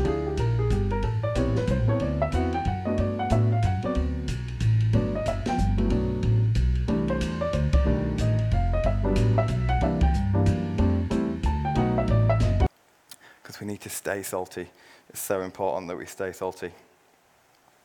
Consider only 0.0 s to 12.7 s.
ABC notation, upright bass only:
X:1
M:3/4
L:1/8
Q:"Swing" 1/4=184
K:G
V:1 name="Upright bass" clef=bass
D,,2 _B,,,2 G,,,2 | A,,,2 (3B,,, A,,, G,,, (3C,, A,,, G,,, | D,,2 E,,2 F,,2 | G,,2 A,,2 F,, z |
D,,2 B,,,2 A,,,2 | G,,,2 F,,, z G,,,2 | B,,,2 A,,,2 B,,,2 | C,,2 E,,2 D,, z |
B,,,2 A,,,2 =F,,,2 | G,,,2 A,,,2 B,,,2 | C,, z G,,2 F,,2 | =F,,2 E,,2 D,,2 |
B,,,2 A,,,2 F,,,2 |]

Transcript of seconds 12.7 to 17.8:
because we need to stay salty. It's so important that we stay salty.